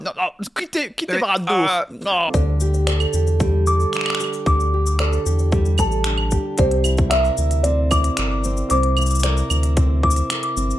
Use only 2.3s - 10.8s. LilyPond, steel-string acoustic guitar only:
\new Staff \with { instrumentName = "Steel-string acoustic guitar" } { \time 4/4 \key c \mixolydian \tempo 4 = 113 d8 g'8 a'8 g'8 g8 a'8 d'8 g'8 | d8 g'8 a'8 g'8 g8 a'8 d'8 g'8 | c8 e'8 bes'8 e'8 c'8 e'8 bes'8 c'8 | c8 e'8 bes'8 e'8 c'8 e'8 bes'8 c'8 | }